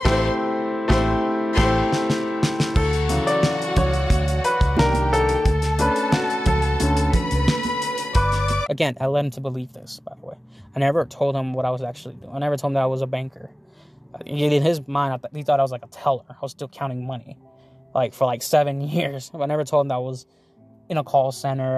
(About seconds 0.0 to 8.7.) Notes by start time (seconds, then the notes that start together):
0.03 A1 A3 E4 G4 C5 C6, kick, snare, crash
0.11 C4
0.88 A1 A3 E4 G4 C5 C6, kick, snare
0.95 C4
1.56 A1 A3 E4 G4 C5 C6, kick, snare, crash
1.64 C4
1.92 snare
2.10 snare
2.43 snare
2.60 snare
2.76 D2 F#4 A4 F#5, kick, crash
2.93 closed hi-hat
3.09 C#3 E3 F#3, closed hi-hat, muted conga
3.27 D5, closed hi-hat
3.43 snare, high conga
3.62 closed hi-hat
3.76 C#2 C#5, kick, closed hi-hat, low conga
3.93 closed hi-hat
4.10 D2, kick, closed hi-hat, muted conga
4.28 closed hi-hat
4.44 B4, closed hi-hat
4.61 C#2, kick, closed hi-hat
4.77 C2 D#3 A#3 D4 G4 A#4 G5, snare, high conga
4.94 closed hi-hat, high conga
5.13 A4, closed hi-hat
5.29 closed hi-hat
5.45 D2 A4 A5, kick, closed hi-hat
5.62 snare, closed hi-hat
5.79 A3 C#4 D4 B4, closed hi-hat, muted conga
5.96 closed hi-hat
6.12 F#4, snare, high conga
6.30 closed hi-hat
6.46 C#2 A4, kick, closed hi-hat, low conga
6.62 closed hi-hat
6.80 D2 D3 A3 C#4, closed hi-hat, muted conga
6.97 closed hi-hat
7.13 B4 B5, kick, closed hi-hat, low conga
7.31 C#2, closed hi-hat
7.47 snare, high conga
7.63 closed hi-hat, high conga
7.82 closed hi-hat
7.98 closed hi-hat
8.15 G1 B4 D5 D6, kick, closed hi-hat
8.32 snare, closed hi-hat
8.48 closed hi-hat, muted conga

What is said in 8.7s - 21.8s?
Again, I led him to believe this. By the way, I never told him what I was actually doing. I never told him that I was a banker. In his mind, he thought I was like a teller. I was still counting money, like for like seven years. I never told him that I was in a call center.